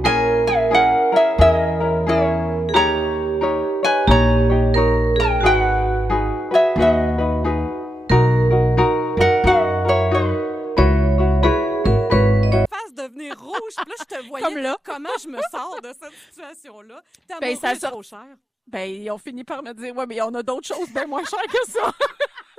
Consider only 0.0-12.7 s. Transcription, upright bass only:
0.05 0.92 A#1 medium
1.38 2.73 E2 medium
2.73 3.61 D#2 medium
4.07 5.42 A#1 medium
5.42 6.29 G#1 medium
6.76 7.63 D#2 medium
8.10 8.80 B1 medium
9.17 9.26 F#2 medium
9.44 10.31 F#2 medium
10.78 11.48 C#2 medium
11.85 11.94 G#1 medium
12.12 12.65 G#1 medium

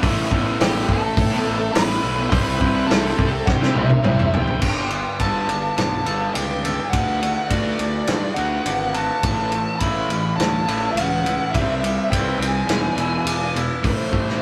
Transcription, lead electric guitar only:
0.62 0.88 G4 medium
0.62 0.91 G5 medium
0.91 1.72 A4 medium
0.91 1.79 A5 loud
1.72 2.29 B4 medium
1.72 2.30 B5 loud
2.30 2.42 C6 loud
2.34 2.47 C5 medium
2.43 2.89 B5 loud
2.48 2.87 B4 medium
2.87 3.43 A4 medium
2.87 3.46 A5 medium
3.46 4.30 G4 medium
3.46 4.29 G5 medium
3.78 4.31 E5 medium
4.35 5.17 G5 medium
5.21 5.74 A5 medium
5.77 6.31 A5 medium
6.35 6.89 G5 medium
6.90 7.51 F#5 medium
7.48 8.39 D5 medium
8.34 8.94 F#5 loud
8.94 9.75 A5 loud
9.76 9.82 A5 medium
9.76 10.40 B5 medium
10.36 10.92 A5 loud
10.92 11.54 F#5 medium
11.51 12.12 E5 medium
12.10 12.38 G5 medium
12.40 13.51 G#5 medium
13.86 14.41 C5 medium

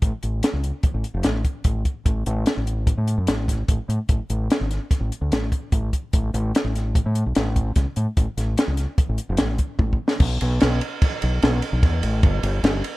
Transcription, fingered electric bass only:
0.02 0.11 A1 medium
0.23 0.40 A1 medium
0.53 0.71 C#2 medium
0.94 1.03 A1 medium
1.14 1.23 F#1 medium
1.24 1.42 A1 medium
1.65 1.82 A1 medium
2.06 2.23 A1 medium
2.27 2.44 A1 medium
2.57 2.91 A1 medium
2.98 3.15 A2 medium
3.18 3.27 F#2 medium
3.28 3.62 A1 medium
3.68 3.77 A1 medium
3.89 3.98 A2 medium
4.09 4.18 A1 medium
4.30 4.47 A1 medium
4.61 4.78 G#1 medium
5.01 5.10 A1 medium
5.21 5.30 D2 medium
5.32 5.49 A1 medium
5.72 5.90 A1 medium
6.14 6.31 A1 medium
6.34 6.51 A1 loud
6.64 6.99 A1 medium
7.06 7.23 A2 medium
7.26 7.35 B1 medium
7.37 7.71 A1 medium
7.76 7.85 C#2 medium
7.97 8.05 A2 medium
8.17 8.26 A1 medium
8.37 8.55 A1 medium
8.68 8.85 C#2 medium
9.09 9.18 A1 medium
9.29 9.38 F#1 medium
9.40 9.57 A1 loud
9.79 9.97 A1 medium
10.20 10.37 B1 loud
10.42 10.59 B1 loud
10.63 10.79 B1 medium
11.23 11.40 B1 loud
11.43 11.60 B1 medium
11.73 11.82 B1 loud
11.83 12.00 E2 loud
12.03 12.21 A1 loud
12.23 12.41 G1 loud
12.43 12.61 G1 medium
12.64 12.81 G1 loud

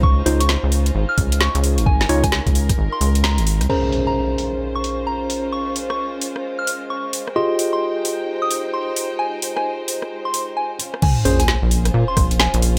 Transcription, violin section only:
0.00 3.66 D#4 medium
0.00 3.66 F4 medium
0.00 3.66 G#4 medium
0.00 1.83 C5 medium
1.86 3.68 A#4 medium
3.70 10.99 G#3 medium
3.70 7.32 C#4 medium
3.70 7.32 F4 medium
3.70 7.32 C5 medium
7.36 10.76 D#4 medium
7.36 10.99 C5 medium
7.36 10.76 G5 medium
10.79 11.01 C#4 medium
10.79 11.01 F4 medium
11.02 12.79 C#4 medium
11.02 12.79 F4 medium
11.02 12.79 G#4 medium
11.02 12.79 C5 medium

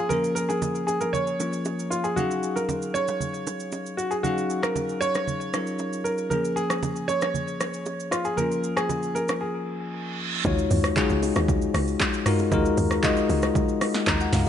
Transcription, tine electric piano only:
0.00 0.09 F3 medium
0.00 0.11 A#3 medium
0.00 0.12 C#4 medium
0.00 2.19 G#4 medium
0.09 1.37 F3 medium
0.09 1.37 A#3 medium
0.09 1.38 C#4 medium
0.09 1.38 A#4 medium
1.40 2.17 F3 soft
1.40 2.17 A#3 soft
1.40 2.16 C#4 soft
1.40 2.18 F4 medium
2.16 4.20 F#3 medium
2.16 4.20 C#4 medium
2.16 4.21 D#4 medium
2.16 4.21 G#4 medium
2.16 4.21 F5 medium
4.23 5.50 F#3 medium
4.23 5.51 C#4 medium
4.23 5.51 D#4 medium
4.23 5.52 G#4 medium
4.23 5.52 F5 medium
5.53 6.31 F#3 soft
5.53 6.31 C#4 soft
5.53 6.31 D#4 soft
5.53 6.32 F4 soft
5.53 6.32 A#4 medium
6.30 8.33 F3 medium
6.30 8.34 A#3 medium
6.30 8.35 C#4 medium
6.30 8.35 G#4 medium
8.37 10.40 F3 medium
8.37 10.41 A#3 medium
8.37 10.42 C#4 medium
8.37 10.42 F4 medium
10.45 10.87 G#3 medium
10.45 10.87 D#4 medium
10.45 10.87 F4 medium
10.45 10.87 F#4 medium
10.45 10.88 C#5 loud
10.96 11.79 G#3 medium
10.96 11.80 D#4 medium
10.96 11.80 F4 medium
10.96 11.80 F#4 medium
10.96 11.80 G#4 loud
12.26 12.47 G#3 medium
12.26 12.47 D#4 medium
12.26 12.47 F4 medium
12.26 12.47 F#4 medium
12.26 12.48 A#4 medium
12.52 12.94 G#3 medium
12.52 12.94 D#4 medium
12.52 12.94 F4 medium
12.52 12.94 F#4 medium
12.52 12.94 A#4 loud
13.04 13.86 G#3 loud
13.04 13.87 D#4 medium
13.04 13.87 F4 medium
13.04 13.87 F#4 medium
13.04 13.82 D#5 loud
14.08 14.20 A#5 medium
14.21 14.33 F#5 medium
14.34 14.46 F5 medium

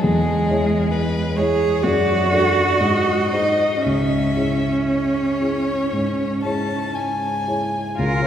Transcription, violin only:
0.01 0.93 G#4 soft
0.92 1.38 B4 soft
1.37 1.83 C#5 soft
1.82 2.29 D5 soft
2.30 2.81 D5 soft
2.80 3.84 D#5 soft
3.83 4.77 E5 soft
4.87 6.39 C#5 soft
6.43 6.97 A5 soft
6.95 7.98 G#5 soft

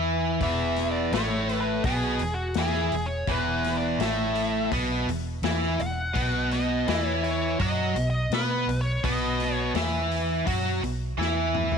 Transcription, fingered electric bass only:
0.00 0.36 E2 medium
0.41 1.09 E1 medium
1.12 1.80 A1 medium
1.84 2.18 B1 medium
2.19 2.53 E1 medium
2.56 2.90 E2 medium
2.92 3.26 E1 medium
3.27 3.96 E1 medium
3.98 4.67 A1 medium
4.71 5.05 B1 medium
5.06 5.41 E1 medium
5.42 5.77 E2 medium
5.79 6.13 E1 medium
6.16 6.84 B1 medium
6.87 7.55 E2 medium
7.60 7.93 F#2 medium
7.94 8.28 B1 medium
8.30 8.64 B2 medium
8.67 9.00 B1 medium
9.04 9.71 B1 medium
9.74 10.42 E2 medium
10.46 10.80 F#2 medium
10.81 11.15 B1 medium
11.17 11.78 E2 medium

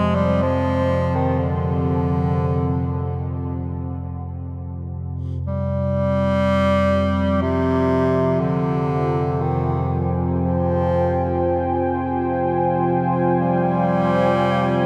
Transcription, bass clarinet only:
0.00 0.17 G#3 loud
0.15 0.44 G3 medium
0.42 1.17 F3 medium
1.16 1.40 D#3 medium
1.38 3.40 D3 medium
5.46 7.43 G3 loud
7.41 8.41 C3 medium
8.40 9.43 D3 medium
9.41 10.14 D#3 medium
10.43 11.88 F3 medium
13.40 14.85 G3 loud

